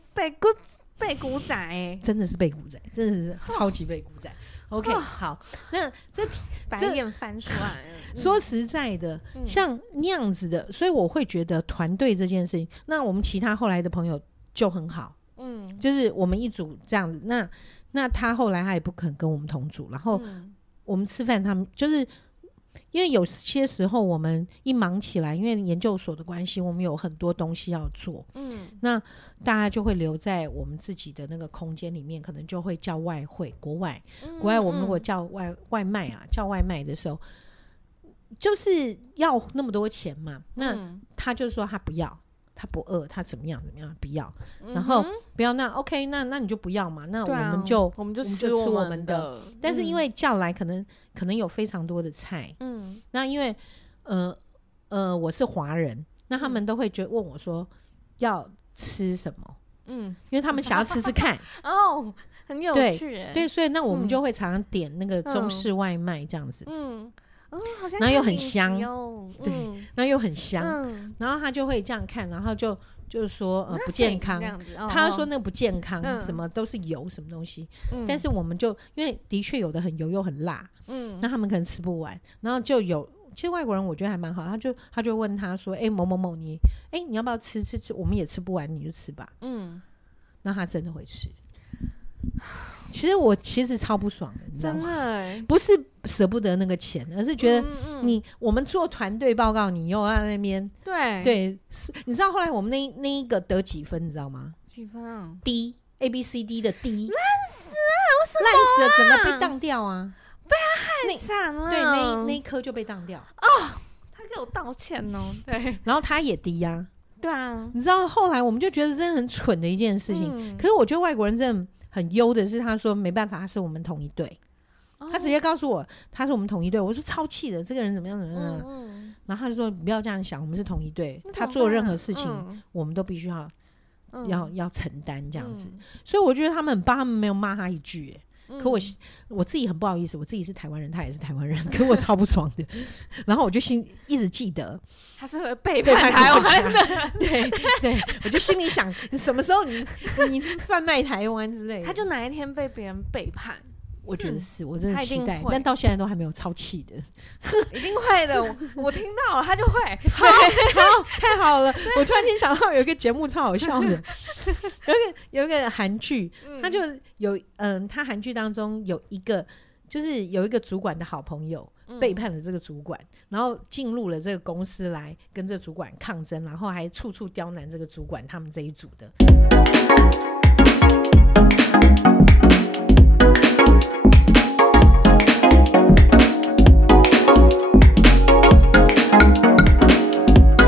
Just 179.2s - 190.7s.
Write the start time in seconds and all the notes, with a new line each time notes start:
Already playing: D#4 F#4 C#5 F#5
179.20 G#1, closed hi-hat, cabasa
179.28 G#1, kick, cabasa
179.48 G#1 B3 D#4 F#4 G#4 B4 G#5, closed hi-hat, cabasa
179.66 finger snap, closed hi-hat, cabasa
179.74 snare, cabasa
179.89 C#4 F4 G#4 A#4 C#5
179.97 A#1 C#4, finger snap, closed hi-hat, cabasa
180.12 closed hi-hat, cabasa
180.20 A#4, cabasa
180.43 finger snap, kick, closed hi-hat, cabasa
180.59 G#1 C#4 F4 G#4 A#4 C#5, closed hi-hat, cabasa
180.67 snare, cabasa
180.82 C#4 F4 G#4 A#4 C#5, kick
180.90 closed hi-hat, cabasa
181.05 closed hi-hat, cabasa
181.12 F1 D#4, kick, cabasa
181.36 F1 G#3 C4 D#4 F4 G#4, closed hi-hat, cabasa
181.51 finger snap, closed hi-hat, cabasa
181.56 G#4 F5, snare, cabasa
181.74 G#3 C4 D#4 F4 G#4
181.82 C2, finger snap, closed hi-hat, cabasa
181.97 closed hi-hat, cabasa
182.05 F#3 A#3 C#4 D#4 F#4, cabasa
182.20 D#1
182.28 finger snap, kick, closed hi-hat, cabasa
182.39 C#5 F#5
182.43 A#1 F#3 A#3 C#4 D#4 F#4, closed hi-hat, cabasa
182.51 snare, cabasa
182.74 F#4, closed hi-hat, cabasa
182.89 G#1, closed hi-hat, cabasa
182.97 G#1, kick, cabasa
183.17 G#1 B3 D#4 F#4 G#4 B4 G#5, closed hi-hat, cabasa
183.35 finger snap, closed hi-hat, cabasa
183.43 snare, cabasa
183.59 C#4 F4 G#4 A#4 C#5
183.66 A#1 C#4, closed hi-hat, cabasa
183.82 closed hi-hat, cabasa
183.90 cabasa
184.05 G#1
184.13 finger snap, kick, closed hi-hat, cabasa
184.20 A#4
184.28 F1, closed hi-hat, cabasa
184.36 snare, cabasa
184.59 C#4 F4 G#4 A#4 C#5, closed hi-hat, cabasa
184.74 A#1 C#4 F4 G#4 A#4 C#5, closed hi-hat, cabasa
184.82 F1 D#4, kick, cabasa
185.05 F1 G#3 C4 D#4 F4 G#4, closed hi-hat, cabasa
185.19 G#4, finger snap, closed hi-hat, cabasa
185.25 F5, snare, cabasa
185.43 G#3 C4 D#4 F4 G#4
185.51 C2, finger snap, closed hi-hat, cabasa
185.66 closed hi-hat, cabasa
185.74 F#3 A#3 C#4 D#4 F#4, cabasa
185.89 D#1
185.97 finger snap, kick, closed hi-hat, cabasa
186.08 C#5 F#5
186.12 A#1 F#3 A#3 C#4 D#4 F#4, closed hi-hat, cabasa
186.20 snare, cabasa
186.43 F#4, closed hi-hat, cabasa
186.58 G#1, closed hi-hat, cabasa
186.66 G#1, kick, cabasa
186.86 G#1 B3 D#4 F#4 G#4 B4 G#5, closed hi-hat, cabasa
187.05 finger snap, closed hi-hat, cabasa
187.13 snare, cabasa
187.28 C#4 F4 G#4 A#4 C#5
187.35 A#1 C#4, closed hi-hat, cabasa
187.51 closed hi-hat, cabasa
187.59 cabasa
187.64 A#4
187.74 G#1
187.82 finger snap, kick, closed hi-hat, cabasa
187.97 F1, closed hi-hat, cabasa
188.05 snare, cabasa
188.28 C#4 F4 G#4 A#4 C#5, closed hi-hat, cabasa
188.43 C#4 F4 G#4 A#4 C#5, closed hi-hat, cabasa
188.51 F1 D#4, kick, cabasa
188.71 F1 G#3 C4 D#4 F4 G#4, closed hi-hat, cabasa, high woodblock
188.89 finger snap, closed hi-hat, cabasa
188.94 F5, snare, cabasa
189.12 G#3 C4 D#4 F4 G#4
189.20 C2, finger snap, closed hi-hat, cabasa, high woodblock
189.35 closed hi-hat, cabasa
189.43 F#3 A#3 C#4 D#4 F#4, cabasa
189.58 D#1, high woodblock
189.67 finger snap, kick, closed hi-hat, cabasa
189.77 C#5 F#5
189.81 A#1 F#3 A#3 C#4 D#4 F#4, closed hi-hat, cabasa
189.90 snare, cabasa
190.12 F#4, closed hi-hat, cabasa
190.28 G#1, closed hi-hat, cabasa
190.36 G#1, kick, cabasa
190.56 G#1 B3 D#4 F#4 G#4 B4 G#5, closed hi-hat, cabasa, high woodblock